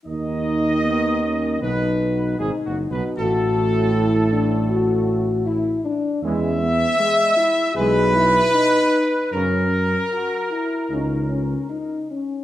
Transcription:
<<
  \new Staff \with { instrumentName = "Trumpet section" } { \time 4/4 \key b \major \tempo 4 = 77 dis''2 b'4 \tuplet 3/2 { gis'8 fis'8 b'8 } | a'2.~ a'8 r8 | e''2 b'2 | ais'2.~ ais'8 r8 | }
  \new Staff \with { instrumentName = "French horn section" } { \time 4/4 \key b \major dis'4 b8 cis'8 dis'4 dis'4 | fis'4 e'8 d'8 fis'4 e'8 d'8 | cis'8 b8 gis8 e'8 gis'8 e'8 dis'4 | cis'4 fis'8 e'8 dis'8 cis'8 dis'8 cis'8 | }
  \new Staff \with { instrumentName = "Trombone section" } { \clef bass \time 4/4 \key b \major dis2 b,4 \tuplet 3/2 { gis,8 fis,8 b,8 } | a,2.~ a,8 r8 | <e gis>8 r4. <e gis>8 r4. | <cis cis'>8 r4. <cis cis'>8 r4. | }
  \new Staff \with { instrumentName = "Tuba" } { \clef bass \time 4/4 \key b \major dis,2 b,,4 \tuplet 3/2 { gis,,8 fis,,8 b,,8 } | a,,2.~ a,,8 r8 | e,4 r4 b,,4 r4 | fis,4 r4 cis,4 r4 | }
>>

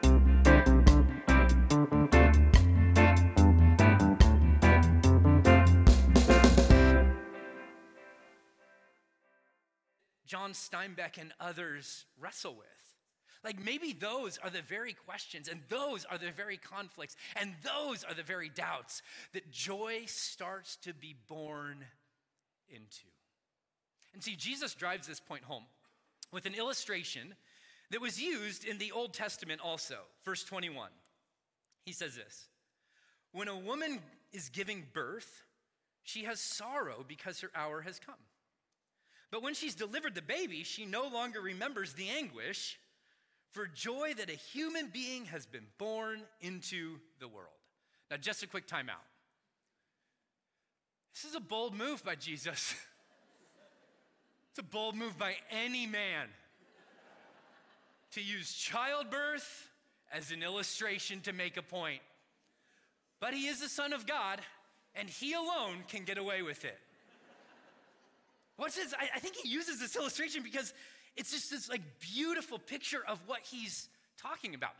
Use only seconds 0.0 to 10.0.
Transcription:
<<
  \new Staff \with { instrumentName = "Clean electric guitar" } { \time 4/4 \key c \major \tempo 4 = 72 r8 <g c' e' g'>8 r8 <g c' e' g'>8 r8 <a d' f' a'>8 r8 <a d' f' a'>8 | r8 <g b e' g'>8 r8 <g b e' g'>8 r8 <f a c' f'>8 r8 <f a c' f'>8 | <g c' e' g'>8 r2. r8 | }
  \new Staff \with { instrumentName = "Tonewheel organ" } { \time 4/4 \key c \major r8 <g c' e'>8 r8 <g c' e'>8 r8 <a d' f'>8 r8 <a d' f'>8 | r8 <g b e'>8 r8 <g b e'>8 r8 <a c' f'>8 r8 <a c' f'>8 | <g c' e'>8 r2. r8 | }
  \new Staff \with { instrumentName = "Tonewheel organ" } { \clef bass \time 4/4 \key c \major r16 c16 r16 c16 r16 c16 r16 c16 r16 <d, a,>16 r16 <d, a,>16 r16 <d, a,>16 r8 | r16 <e, b,>16 r16 <e, b,>16 r16 <e, b,>16 r16 <e, b,>16 r16 <f, c>16 r16 <f, c>16 r16 <f, c>16 r16 <f, c>16 | r1 | }
  \new Staff \with { instrumentName = "Clav" } { \clef bass \time 4/4 \key c \major c16 r16 d16 c16 d16 r16 c16 r16 d16 d16 c16 r4 r16 | g,16 r16 a,16 g,16 a,16 r16 b,16 r16 c16 d16 c16 r4 r16 | c8 r2. r8 | }
  \new Staff \with { instrumentName = "Sub bass" } { \clef bass \time 4/4 \key c \major c,8. b,,16 c,16 r16 b,,8 r8 d,8 f,4 | e,8 g,16 r16 d,8 e,8 f,8 f,8 c,8 b,,8 | c,8 r2. r8 | }
  \new DrumStaff \with { instrumentName = "Drums" } \drummode { \time 4/4 hh8 hh16 hh16 <hh bd ss>8 hh16 hh16 hh8 hh16 hh16 <hh bd ss>8 hh16 hh16 | hh8 hh16 hh16 <hh bd ss>8 hh16 hh16 hh8 hh16 hh16 \tuplet 3/2 { <bd sn>16 r16 sn16 sn16 sn16 sn16 } | <cymc bd tomfh>4 r4 r4 r4 | }
>>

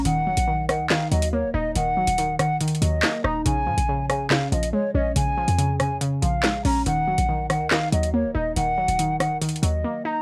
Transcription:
<<
  \new Staff \with { instrumentName = "Flute" } { \time 4/4 \key ees \dorian \tempo 4 = 141 ges''4. ges''8 f''8 ees''8 des''8 ees''8 | ges''4. ges''8 r8 ees''4 bes''8 | aes''4. aes''8 f''8 ees''8 des''8 ees''8 | aes''4. aes''8 r8 f''4 bes''8 |
ges''4. ges''8 f''8 ees''8 des''8 ees''8 | ges''4. ges''8 r8 ees''4 bes''8 | }
  \new Staff \with { instrumentName = "Synth pluck" } { \clef bass \time 4/4 \key ees \dorian ees8 ges8 ees8 ees8 ees8 ges8 bes8 ees'8 | ees8 ges8 ees8 ees8 ees8 ges8 bes8 ees'8 | des8 f8 des8 des8 des8 f8 aes8 des'8 | des8 f8 des8 des8 des8 f8 aes8 des'8 |
ees8 ges8 ees8 ees8 ees8 ges8 bes8 ees'8 | ees8 ges8 ees8 ees8 ees8 ges8 bes8 ees'8 | }
  \new Staff \with { instrumentName = "808-style bass" } { \clef bass \time 4/4 \key ees \dorian ees,,8 f,,16 bes,,4 ees,16. bes,,16. ees,8. des,,16 ees,,8 | ees,,8. ees,,4~ ees,,16 ees,8 ees,8 r8 ees,,8 | bes,,8 bes,16 bes,,4~ bes,,16 des,16 bes,,16 bes,,8 r8 bes,,8 | bes,,8. f,4.~ f,16 bes,,4 bes,,8 |
ees,,8 f,,16 bes,,4 ees,16. bes,,16. ees,8. des,,16 ees,,8 | ees,,8. ees,,4~ ees,,16 ees,8 ees,8 r4 | }
  \new DrumStaff \with { instrumentName = "Drums" } \drummode { \time 4/4 hh8. hh16 r8 <hh ss>8 <hc hh sn>8 hh16 hh16 r4 | hh8. hh16 hh8 <hh ss>8 \tuplet 3/2 { hh16 hh16 hh16 hh16 r16 r16 } <hc hh sn>8 ss8 | hh8. hh16 r8 <hh ss>8 <hc hh sn>8 hh16 hh16 r4 | hh8. hh16 hh8 <hh ss>8 hh8 hh8 <hc hh sn>8 hho8 |
hh8. hh16 r8 <hh ss>8 <hc hh sn>8 hh16 hh16 r4 | hh8. hh16 hh8 <hh ss>8 \tuplet 3/2 { hh16 hh16 hh16 hh16 r16 r16 } r4 | }
>>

